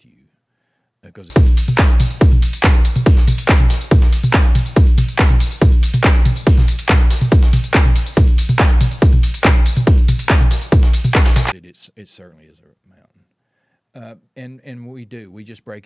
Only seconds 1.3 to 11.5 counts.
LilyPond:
\new DrumStaff \with { instrumentName = "Drums" } \drummode { \time 4/4 \tempo 4 = 141 <hh bd cymr tamb toml>16 hh16 <hho cymr tamb>16 <hh tamb toml>16 <hc hh bd cymr sn tamb>16 hh16 <hho cymr tamb toml>16 <hh tamb>16 <hh bd cymr tamb>16 <hh toml>16 <hho cymr tamb>16 <hh cymr tamb>16 <hc hh bd cymr sn tamb toml>16 hh16 <hho cymr tamb>16 <hh tamb toml>16 | <hh bd cymr tamb>16 <hh sn>16 <hho cymr tamb toml>16 <hh cymr tamb>16 <hc hh bd cymr sn tamb>16 <hh toml>16 <hho cymr sn tamb>16 <hh tamb>16 <hh bd cymr tamb toml>16 <hh sn>16 <hho cymr tamb>16 <hh tamb toml>16 <hc hh bd cymr sn tamb>16 hh16 <hho cymr tamb toml>16 <hh tamb>16 | <hh bd cymr tamb>16 hh16 <hho cymr tamb toml>16 <hh tamb>16 <hc hh bd cymr sn tamb>16 <hh toml>16 <hho cymr tamb>16 <hh tamb>16 <hh bd cymr tamb toml>16 hh16 <hho cymr tamb>16 <hh cymr tamb toml>16 <hc hh bd cymr sn tamb>16 hh16 <hho cymr tamb toml>16 <hh tamb>16 | <hh bd cymr tamb>16 <hh sn toml>16 <hho cymr tamb>16 <hh cymr tamb>16 <hc hh bd cymr sn tamb toml>16 hh16 <hho cymr sn tamb>16 <hh tamb toml>16 <hh bd cymr tamb>16 <hh sn>16 <hho cymr tamb toml>16 <hh tamb>16 <hc hh bd cymr sn tamb>16 <hh toml>16 <hho cymr tamb>16 <hh tamb>16 |
<hh bd cymr tamb toml>16 hh16 <hho cymr tamb>16 <hh tamb toml>16 <hc hh bd cymr sn tamb>16 hh16 <hho cymr tamb toml>16 <hh tamb>16 <hh bd cymr tamb>16 <hh toml>16 <hho cymr tamb>16 <hh cymr tamb>16 <hc hh bd cymr sn toml>16 hh16 <hho cymr tamb>16 <hh tamb toml>16 | <hh bd cymr tamb>16 hh16 <hho cymr tamb toml>16 <hh cymr tamb>16 <hc hh bd cymr sn tamb>16 <hh toml>16 <hho cymr sn tamb>16 <hh tamb>16 <hh bd cymr tamb toml>16 <hh sn>16 <hho cymr tamb>16 <hh tamb toml>16 <hc hh bd cymr sn tamb>16 <hh cymr sn>16 <hho cymr sn tamb toml>16 <hc hh tamb>16 | }